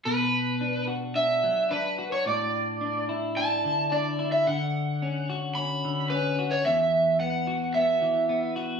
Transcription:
<<
  \new Staff \with { instrumentName = "Electric slide guitar" } { \time 4/4 \key b \minor \tempo 4 = 109 b'4. r8 e''4 b'8. cis''16 | d''4. r8 a''4 d''8. e''16 | fis''4. r8 b''4 b'8. cis''16 | e''4 fis''4 e''4. r8 | }
  \new Staff \with { instrumentName = "Clean electric guitar" } { \time 4/4 \key b \minor b,4 d'8 fis'8 d'8 fis8 d'8 fis'8 | a,4 d'8 e'8 d'8 d8 d'8 e'8 | d4 cis'8 fis'8 cis'8 d8 cis'8 fis'8 | e,4 b8 fis'8 b8 e8 b8 fis'8 | }
>>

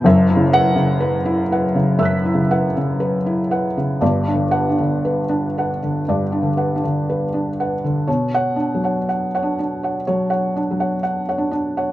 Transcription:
<<
  \new Staff \with { instrumentName = "Felt piano" } { \time 4/4 \key b \minor \tempo 4 = 60 << { r8 fis''16 r4 r16 <e''' fis''' b'''>2 | r8 fis''16 r2. r16 | r16 fis''16 r2. r8 | } \\ { e''16 e'16 b'16 cis16 b'16 e'16 <b' fis''>16 cis16 e''16 e'16 <b' fis''>16 cis16 b'16 e'16 <b' fis''>16 cis16 | d''16 d'16 b'16 d16 b'16 d'16 <b' fis''>16 d16 d''16 d'16 <b' fis''>16 d16 b'16 d'16 <b' fis''>16 d16 | cis''16 cis''16 d'16 <cis'' fis''>16 fis''16 <cis'' fis''>16 d'16 <cis'' fis''>16 cis''16 <cis'' fis''>16 d'16 <cis'' fis''>16 fis''16 <cis'' fis''>16 d'16 <cis'' fis''>16 | } >> }
  \new Staff \with { instrumentName = "Felt piano" } { \clef bass \time 4/4 \key b \minor \tuplet 3/2 { <fis,, fis,>8 cis4 } r4 \tuplet 3/2 { fis,8 cis4 } r4 | \tuplet 3/2 { <g,, g,>8 d8 d'8 } r4 \tuplet 3/2 { g,8 d8 d'8 } r4 | \tuplet 3/2 { b,4 fis8~ fis8 d'4 fis4 fis8~ fis8 d'4 } | }
>>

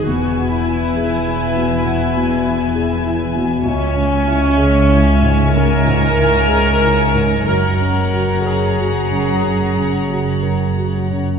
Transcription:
<<
  \new Staff \with { instrumentName = "Violin section" } { \time 4/4 \key ges \lydian \tempo 4 = 63 gis''1 | aes''1 | bes''1 | }
  \new Staff \with { instrumentName = "Violin section" } { \time 4/4 \key ges \lydian <b' e''>1 | <des'' fes''>1 | <des'' ges''>1 | }
  \new Staff \with { instrumentName = "Viola section" } { \time 4/4 \key ges \lydian ges'8 e'2. r8 | des'2 bes'2 | bes'4 aes'2~ aes'8 r8 | }
  \new Staff \with { instrumentName = "Felt piano" } { \time 4/4 \key ges \lydian \tuplet 3/2 { e,8 b8 e'8 gis'8 e'8 b,8 b8 b,8 e'8 gis'8 e'8 b,8 } | \tuplet 3/2 { des,8 des'8 fes'8 aes'8 fes'8 aes,8 des'8 aes,8 fes'8 aes'8 fes'8 aes,8 } | \tuplet 3/2 { ges,8 des'8 ges'8 bes'8 ges'8 des8 des'8 des8 ges'8 bes'8 ges'8 des8 } | }
  \new Staff \with { instrumentName = "Cello section" } { \clef bass \time 4/4 \key ges \lydian e,1 | des,1 | ges,1 | }
  \new Staff \with { instrumentName = "Double bass section" } { \clef bass \time 4/4 \key ges \lydian e,,1 | des,1 | ges,,1 | }
>>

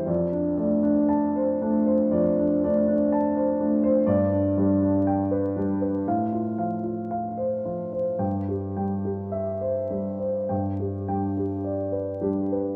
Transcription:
<<
  \new Staff \with { instrumentName = "Grand piano" } { \time 4/4 \key g \mixolydian \tempo 4 = 58 d''16 d'16 d''16 d'16 a''16 c''16 d'16 c''16 d''16 d'16 d''16 d'16 a''16 c''16 d'16 c''16 | d''16 d'16 d''16 d'16 g''16 b'16 d'16 b'16 f''16 f'16 f''16 f'16 f''16 c''16 f'16 c''16 | g''16 g'16 g''16 g'16 e''16 c''16 g'16 c''16 g''16 g'16 g''16 g'16 d''16 b'16 g'16 b'16 | }
  \new Staff \with { instrumentName = "Grand piano" } { \clef bass \time 4/4 \key g \mixolydian f,8 <a d'>4 a8 f,8 <a d'>4 a8 | g,8 <g d'>4 g8 a,8 f4 f8 | g,8 g4 g8 g,8 <g d'>4 <g d'>8 | }
>>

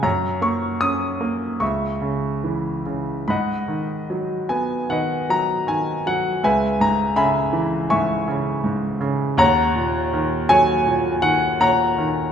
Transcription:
<<
  \new Staff \with { instrumentName = "Grand piano" } { \time 4/4 \key fis \mixolydian \tempo 4 = 78 << { ais''8 cis'''8 dis'''4 cis'''4. r8 | \key gis \minor b''4. gis''8 fis''8 ais''8 gis''8 fis''8 | gis''8 ais''8 b''4 cis'''4. r8 | ais''4. gis''4 fis''8 ais''4 | } \\ { cis''2 e''2 | <dis'' fis''>2 <b' dis''>2 | <b' e''>4 <e'' gis''>4 <e'' gis''>2 | <cis'' fis''>4. cis''4. <cis'' fis''>4 | } >> }
  \new Staff \with { instrumentName = "Grand piano" } { \clef bass \time 4/4 \key fis \mixolydian fis,8 ais8 cis'8 ais8 cis,8 cis8 e8 cis8 | \key gis \minor gis,8 dis8 fis8 b8 dis8 fis8 dis8 fis8 | cis,8 gis,8 cis8 e8 gis,8 cis8 gis,8 cis8 | dis,8 ais,8 dis8 fis8 ais,8 dis8 ais,8 dis8 | }
>>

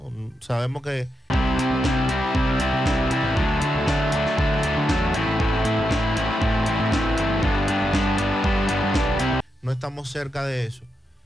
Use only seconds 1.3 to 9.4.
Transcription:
<<
  \new Staff \with { instrumentName = "Distorted electric guitar" } { \time 4/4 \key g \major \tempo 4 = 118 c8 g'8 g8 g'8 g8 e'8 e8 g8 | d8 e'8 a8 e'8 a8 d'8 fis8 a,8 | a,8 e'8 c'8 e'8 c'4 e8 c'8 | g,8 g'8 b8 g'8 b8 d'8 g8 c8 | }
  \new Staff \with { instrumentName = "Overdriven electric guitar" } { \time 4/4 \key g \major <c g c' e'>8 <g c' e'>8 <c g c' e'>8 <c g c' e'>8 <c g c' e'>8 <c g c' e'>8 <c g c' e'>8 <g c' e'>8 | <d fis a d'>8 <fis a d'>8 <d fis a d'>8 <d fis a d'>8 <d fis a d'>8 <d fis a d'>8 <d fis a d'>8 <a, e a c' e'>8 | <a, e a c' e'>8 <a c' e'>8 <e a c' e'>8 <a, e a c' e'>8 <e a c' e'>8 <a, e a c' e'>8 <e a c' e'>8 <a c' e'>8 | <g, d g b d'>8 <g b d'>8 <d g b d'>8 <g, d g b d'>8 <d g b d'>8 <g, d g b d'>8 <d g b d'>8 <c g c' e'>8 | }
  \new Staff \with { instrumentName = "Picked electric bass" } { \clef bass \time 4/4 \key g \major c,8 c16 c,16 c8 c,16 r16 c8 c,16 c16 c,8 c16 a,,16 | d,8 d16 d,16 d8 d,16 r16 d8 d,16 d16 e,8 a,,16 a,,16 | a,,8 a,16 a,,16 a,8 a,,16 r16 a,8 a,,16 a,16 a,,8 g,,8 | g,,8 g,16 g,,16 g,8 g,,16 r16 g,8 g,,16 g,16 b,,8 c,16 c,16 | }
  \new DrumStaff \with { instrumentName = "Drums" } \drummode { \time 4/4 bd8 hh8 <bd sn>8 hh8 bd8 hh8 <bd sn>8 hh8 | bd8 hh8 <bd sn>8 hh16 sn16 bd8 hh8 <bd sn>8 hh8 | bd8 hh8 <bd sn>8 hh8 bd8 hh8 <bd sn>8 hh8 | bd8 hh8 <bd sn>8 hh8 bd8 hh8 <bd sn>8 hh8 | }
>>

